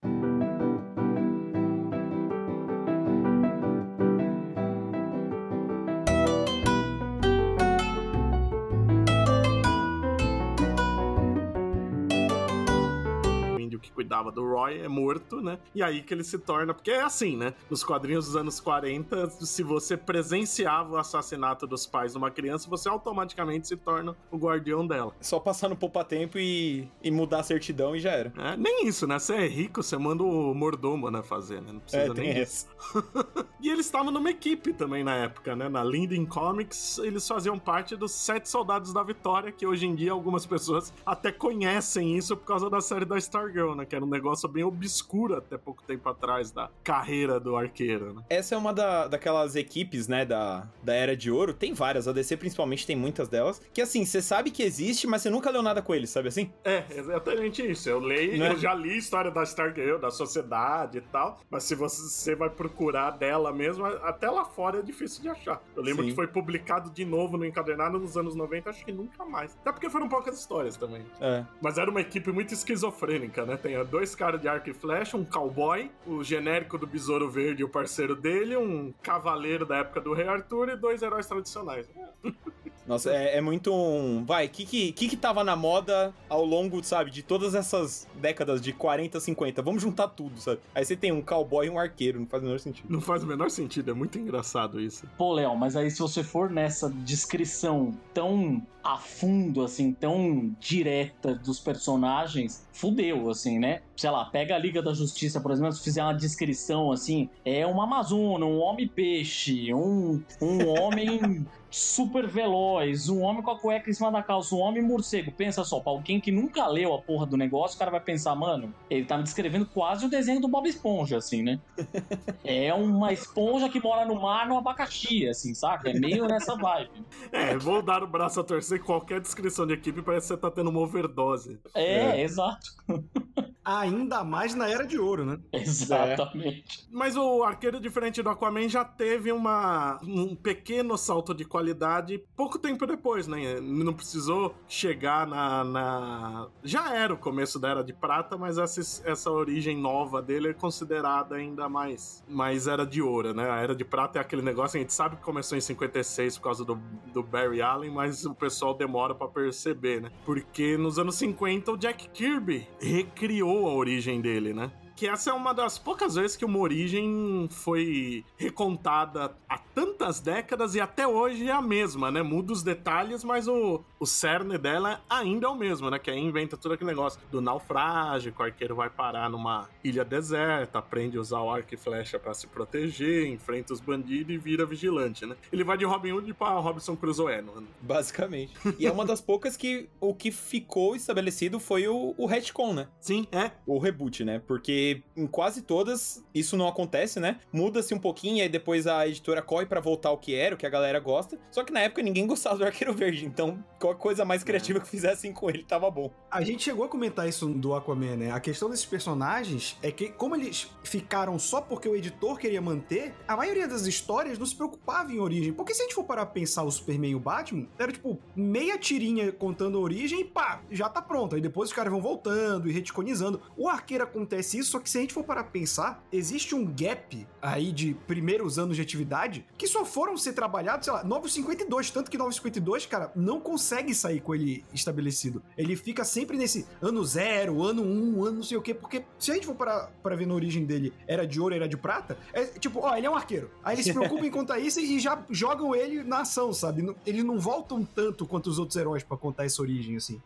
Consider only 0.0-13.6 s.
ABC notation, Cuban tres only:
X:1
M:4/4
L:1/8
Q:1/4=159
K:Em
V:1 name="Cuban tres"
z8 | z8 | z8 | z8 |
e d c B3 G2 | F A3 z4 | e d c B3 A2 | B B3 z4 |
e d c B3 G2 |]